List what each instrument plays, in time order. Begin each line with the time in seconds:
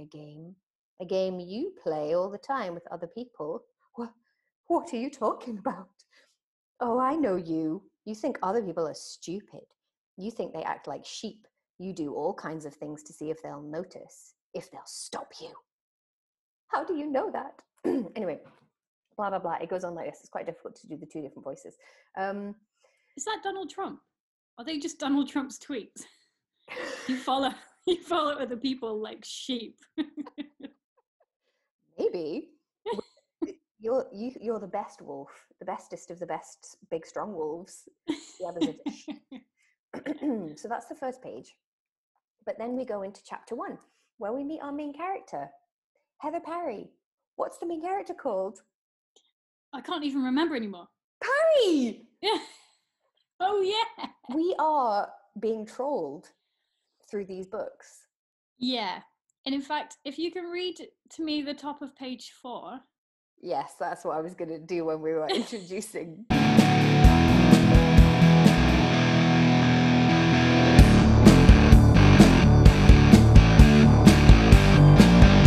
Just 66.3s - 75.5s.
Already playing: overdriven electric guitar D2 A2 D3 A3 B3 F#4
66.32 distorted electric guitar D2 A2 D3, open hi-hat
66.56 overdriven electric guitar D2 A2 D3 A3 B3 F#4, distorted electric guitar D2 A2 D3, snare, open hi-hat
66.81 open hi-hat
67.04 overdriven electric guitar E2 B2 E3 G#3 B3 E4, fingered electric bass E2, distorted electric guitar E2 B2 E3, kick, open hi-hat
67.27 fingered electric bass B1, open hi-hat
67.51 snare, open hi-hat
67.63 fingered electric bass G#2
67.74 overdriven electric guitar E2 B2 E3 G#3 B3 E4, fingered electric bass E3, kick, open hi-hat
67.97 fingered electric bass E2, kick, open hi-hat
68.22 distorted electric guitar E2 B2 E3, fingered electric bass E3, open hi-hat
68.45 overdriven electric guitar E2 B2 E3 G#3 B3 E4, distorted electric guitar E2 B2 E3, snare, open hi-hat
68.57 fingered electric bass B1
68.68 open hi-hat
68.91 overdriven electric guitar E2 B2 E3 G#3 B3 E4, distorted electric guitar E2 B2 E3
69.62 overdriven electric guitar E2 B2 E3 G#3 B3 E4
70.09 distorted electric guitar E2 B2 E3
70.32 overdriven electric guitar E2 B2 E3 G#3 B3 E4, distorted electric guitar E2 B2 E3
70.45 tonewheel organ B3 C4
70.50 tonewheel organ D4 E4
70.57 tonewheel organ F4 G4
70.62 tonewheel organ A4 B4
70.68 tonewheel organ C5 D5
70.73 tonewheel organ E5 F5
70.79 fingered electric bass D1, distorted electric guitar D2 A2 D3, tonewheel organ F#4 A4 D5 F#5, kick, crash
71.03 fingered electric bass D1, distorted electric guitar D2 A2
71.25 fingered electric bass F1, distorted electric guitar F2 C3 F3, snare, open hi-hat
71.48 fingered electric bass D1, distorted electric guitar D2 A2 D3, kick
71.72 fingered electric bass D1, distorted electric guitar D2 A2, kick, open hi-hat
71.95 fingered electric bass G1, distorted electric guitar G2 D3 G3
72.18 fingered electric bass F1, distorted electric guitar F2 C3 F3, snare, open hi-hat
72.41 fingered electric bass D1, distorted electric guitar D2 A2
72.65 fingered electric bass G1, distorted electric guitar G2 D3 G3, kick, open hi-hat
72.88 fingered electric bass D1, distorted electric guitar D2 A2 D3, kick
73.12 fingered electric bass D1, distorted electric guitar D2 A2, snare, open hi-hat
73.35 fingered electric bass A1, distorted electric guitar A2 E3 A3, kick
73.58 fingered electric bass D2, distorted electric guitar D3 A3 D4, kick, open hi-hat
73.83 fingered electric bass D1, distorted electric guitar D2 A2
74.05 fingered electric bass D1, distorted electric guitar D2 A2 D3, snare, open hi-hat
74.29 fingered electric bass A1, distorted electric guitar A2 E3 A3, kick
74.51 fingered electric bass G1, overdriven electric guitar G2 D3 G3, distorted electric guitar G2 D3 G3, tonewheel organ D4 G4 D5 G5, kick, open hi-hat
74.74 fingered electric bass G1, overdriven electric guitar G2 D3, distorted electric guitar G2 D3
74.96 fingered electric bass A#1, overdriven electric guitar A#2 F3 A#3, distorted electric guitar A#2, snare, open hi-hat
75.00 distorted electric guitar F3 A#3
75.21 fingered electric bass G1, overdriven electric guitar G2 D3 G3, distorted electric guitar G2 D3 G3, kick